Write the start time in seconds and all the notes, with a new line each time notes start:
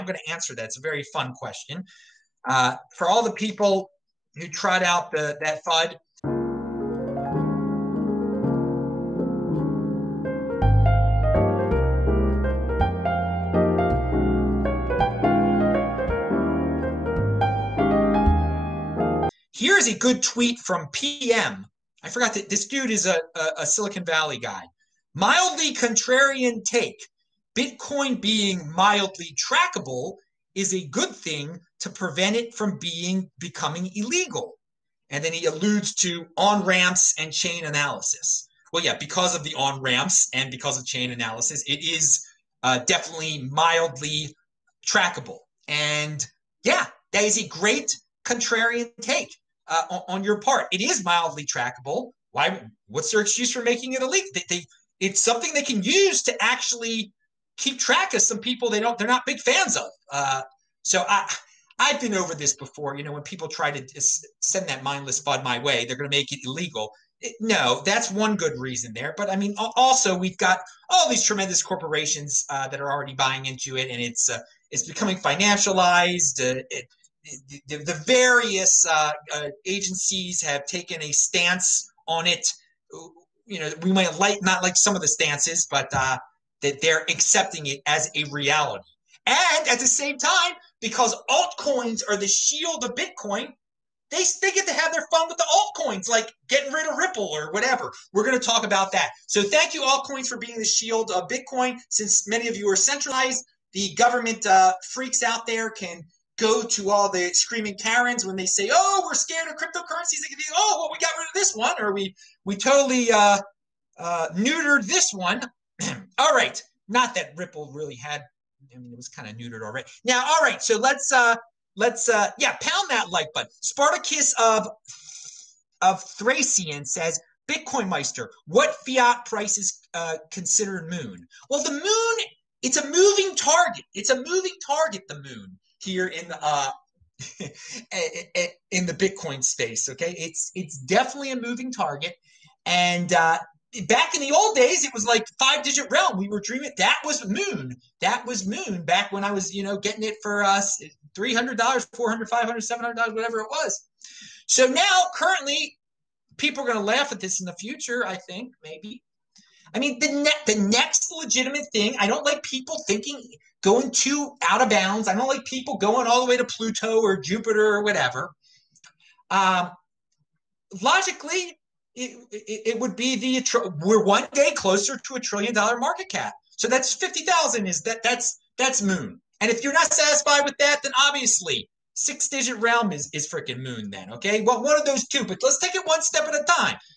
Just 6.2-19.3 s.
6.24 C#2 C#3 A#3
6.28 F4
6.80 G#4
6.90 A#4
6.99 C5
7.08 C#5
7.17 F5
7.25 G#5
7.31 D#2 D#3 G#3
7.36 C#4
7.93 G#3 A#3 D#4
8.07 G#4
8.21 A#4
8.33 C5
8.42 C#2 C#3 F3 A#3
9.16 F3 G#3 C4
9.48 D#2 D#3
9.55 G#3
9.59 C#4
10.25 C5
10.50 A#4
10.62 G#1 G5
10.86 F5
11.23 D#5
11.34 G2 F3 A#3 D#4 G4 C#5
11.59 C5
11.71 C2 A#4
12.07 G#3 A#3 E4 G4
12.44 C5
12.69 A#4
12.80 F2 G5
13.05 F5
13.53 F3 A#3 D#4 G4 D#5
13.78 F5
13.90 B1
14.12 D#3 G#3 C#4 F#4
14.65 C#5
14.90 B4
14.99 A#1 G5
15.22 D#3 G#3 C#4 F4 F5
15.60 D#5
15.74 C#5
15.98 C5
16.08 D#2 A#4
16.30 G3 A#3 C#4 E4
16.83 C5
17.06 A#4
17.16 G#1
17.41 G5
17.77 D#3 G#3 C#4 G4 F5
17.91 D#5
18.14 G#5
18.26 D#2
18.96 F3 A#3 D#4 G#4 F5
19.23 G5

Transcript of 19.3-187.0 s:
here's a good tweet from PM. I forgot that this dude is a, a, a Silicon Valley guy. Mildly contrarian take. Bitcoin being mildly trackable is a good thing to prevent it from being becoming illegal. And then he alludes to on ramps and Chainalysis. Well, yeah, because of the on ramps and because of Chainalysis, it is uh, definitely mildly trackable. And yeah, that is a great contrarian take uh, on, on, your part. It is mildly trackable. Why? What's their excuse for making it illegal? They, they, it's something they can use to actually keep track of some people they don't they're not big fans of. Uh, so I I've been over this before. You know, when people try to send that mindless FUD my way, they're going to make it illegal. It, no, that's one good reason there. But I mean, also we've got all these tremendous corporations uh, that are already buying into it, and it's uh, it's becoming financialized. Uh, it, the, the, various uh, uh, agencies have taken a stance on it. You know, we might like not like some of the stances, but that they're accepting it as a reality. And at the same time, because altcoins are the shield of Bitcoin, they, they get to have their fun with the altcoins, like getting rid of Ripple or whatever. We're going to talk about that. So thank you, altcoins, for being the shield of Bitcoin. Since many of you are centralized, the government uh, freaks out there can go to all the screaming Karens when they say, "Oh, we're scared of cryptocurrencies." They can be, "Oh, well, we got rid of this one," or "We we totally uh, uh, neutered this one." all right. Not that Ripple really had. I mean, it was kind of neutered already. Now, all right. So let's uh let's uh yeah pound that like button. Spartacus of of Thracian says Bitcoin Meister, what fiat price is uh, considered moon? Well, the moon, it's a moving target. It's a moving target, the moon, here in the uh, in the Bitcoin space. Okay, it's it's definitely a moving target, and uh, back in the old days, it was like five digit realm. We were dreaming. That was moon. That was moon back when I was, you know, getting it for us $300, $400, $500, $700, whatever it was. So now, currently, people are going to laugh at this in the future, I think, maybe. I mean, the, ne- the next legitimate thing, I don't like people thinking, going too out of bounds. I don't like people going all the way to Pluto or Jupiter or whatever. Um, logically, it, it, it, would be the we're one day closer to a trillion dollar market cap. So that's fifty thousand. Is that that's that's moon? And if you're not satisfied with that, then obviously six digit realm is is freaking moon. Then okay, well one of those two. But let's take it one step at a time.